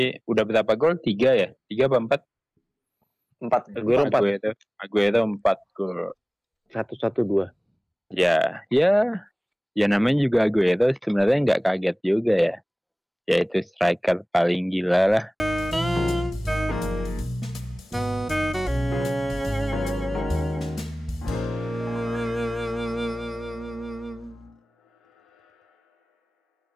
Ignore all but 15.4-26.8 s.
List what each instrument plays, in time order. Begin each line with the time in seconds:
Already playing: upright bass G#1, trombone D#3, tenor saxophone D#4
15.58 open hi-hat
15.71 upright bass B1, trombone F3, tenor saxophone F4, open hi-hat
15.95 grand piano D#3 G#3 C#4 F#4 A#4
16.08 cross-stick, closed hi-hat
16.32 upright bass A1, open hi-hat
16.45 upright bass G#1, trombone D#3, tenor saxophone D#4, open hi-hat
16.69 grand piano A#2 F3 D#4 G#4 A#4, trombone A#2, tenor saxophone A#3
16.82 upright bass F#1, closed hi-hat
17.05 open hi-hat
17.18 upright bass B1, open hi-hat
17.42 snare
17.55 cross-stick, closed hi-hat
17.79 muted upright bass stroke, open hi-hat
17.92 upright bass G#1, trombone B2, tenor saxophone B3, open hi-hat
18.28 upright bass F#1, trombone D#3, tenor saxophone D#4, closed hi-hat
18.53 trombone F#3, tenor saxophone F#4, open hi-hat
18.66 upright bass B1, trombone C#3, tenor saxophone C#4, open hi-hat
18.91 grand piano C#3 F#3 B3 F4 G#4
19.05 cross-stick, closed hi-hat
19.30 upright bass G1, open hi-hat
19.45 upright bass G#1, open hi-hat
19.72 grand piano F#3 B3 F4 A#4 C#5
19.86 closed hi-hat
20.14 grand piano D#3 G#3 C#4 F#4 A#4
20.30 upright bass D#2, open hi-hat
20.60 snare
20.77 cross-stick, snare, closed hi-hat
21.08 kick, open hi-hat
21.21 grand piano A#2 F3
21.26 upright bass A#1, trombone A#2, tenor saxophone A#3, grand piano C#4 D#4, kick, crash
21.31 grand piano G#4 C5
21.62 cymbal swell
21.80 grand piano D#5
21.87 grand piano G#5
21.96 grand piano C6
22.05 grand piano D#6
22.15 grand piano G#6
22.26 grand piano C7
22.37 grand piano D#7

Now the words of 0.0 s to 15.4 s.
udah berapa gol? Tiga ya? Tiga apa empat? Empat. Aguero empat. Aguero, Aguero empat gol. Satu satu dua. Ya, ya, ya namanya juga Aguero sebenarnya nggak kaget juga ya. Yaitu striker paling gila lah